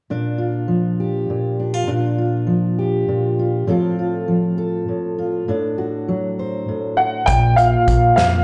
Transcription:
0.10 A#2 D4
0.38 F4
0.68 F3
1.00 G4
1.30 A#2
1.60 D4
1.74 F4
1.87 A#2 D4
2.18 F4
2.47 F3
2.79 G4
3.08 A#2
3.39 F4
3.67 A2 F3 C4 F4 A4
3.99 F4
4.28 F3
4.58 A4
4.88 A2
5.18 F4
5.48 A2 D4
5.78 F#4
6.08 F#3
6.39 C5
6.69 A2
6.97 F#4 F#5
7.26 A#1 A#2 G5, kick, closed hi-hat
7.56 F4 F5, closed hi-hat
7.88 A#1 A#4, kick, closed hi-hat
8.16 F2 F3 F4 F5, snare, closed hi-hat

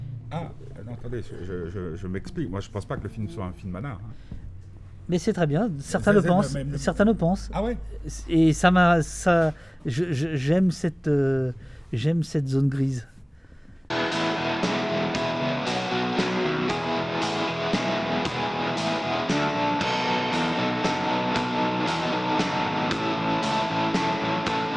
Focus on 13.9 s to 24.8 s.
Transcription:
Already playing: E1 E3 G#3 B3 E4
14.11 A1 E3 G#3 B3 E4, closed hi-hat
14.36 E1 E3 G#3 B3 E4
14.62 B1 E3 G#3 B3 E4, snare, closed hi-hat
14.89 E1
15.14 E1 E3 G#3 B3 E4, kick, closed hi-hat
15.41 C#2
15.65 B1 B2 F#3 B3 F#4, closed hi-hat
15.91 B1 B2 F#3 B3 F#4
16.17 B1 B2 F#3 B3 F#4, snare, closed hi-hat
16.45 D#2
16.68 E1 E3 G#3 B3 E4 G#4, kick, closed hi-hat
16.97 E1
17.21 A1 E3 G#3 B3 E4 G#4, closed hi-hat
17.47 E1 E3 G#3 B3 E4 G#4
17.72 B1 E3 G#3 B3 E4 G#4, snare, closed hi-hat
18.00 E1
18.25 E1 E3 G#3 B3 E4 G#4, kick, closed hi-hat
18.52 E1
18.76 A1 E3 G#3 B3 E4 G#4, closed hi-hat
19.02 E1 E3 G#3 B3 E4 G#4
19.28 D2 D3 A3 D4 A4, snare, closed hi-hat
19.55 A#1
19.79 B1 B2 D#3 F#3 B3 D#4 A4, kick, crash
20.07 B1
20.31 E2 B2 D#3 F#3 B3 D#4 A4, closed hi-hat
20.57 B1 B2 D#3 F#3 B3 D#4 A4
20.82 F#1 B2 D#3 F#3 B3 D#4 A4, snare, closed hi-hat
21.10 B1
21.34 B1 B2 D#3 F#3 B3 D#4 A4, kick, closed hi-hat
21.62 B1
21.86 E2 B2 D#3 F#3 B3 D#4 A4, closed hi-hat
22.12 B1 B2 D#3 F#3 B3 D#4 A4
22.38 F#1 B2 D#3 F#3 B3 D#4 A4, snare, closed hi-hat
22.65 G#1
22.90 A1 A2 E3 A3 C#4 E4 A4, kick, closed hi-hat
23.18 A1
23.41 C#2 A2 E3 A3 C#4 E4 A4, closed hi-hat
23.69 A1 A2 E3 A3 C#4 E4 A4
23.94 E1 A2 E3 A3 C#4 E4 A4, snare, closed hi-hat
24.22 A1
24.46 A1 A2 E3 A3 C#4 E4 A4, kick, closed hi-hat

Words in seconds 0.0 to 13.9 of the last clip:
Ah, non, attendez, je, je- je m'explique. Moi, je pense pas que le film soit un film nanar. hein. Mais c'est très bien. Certains le pensent. Certains le pensent. Ah ouais Et ça m'a, ça, j'aime cette, euh, j'aime cette zone grise.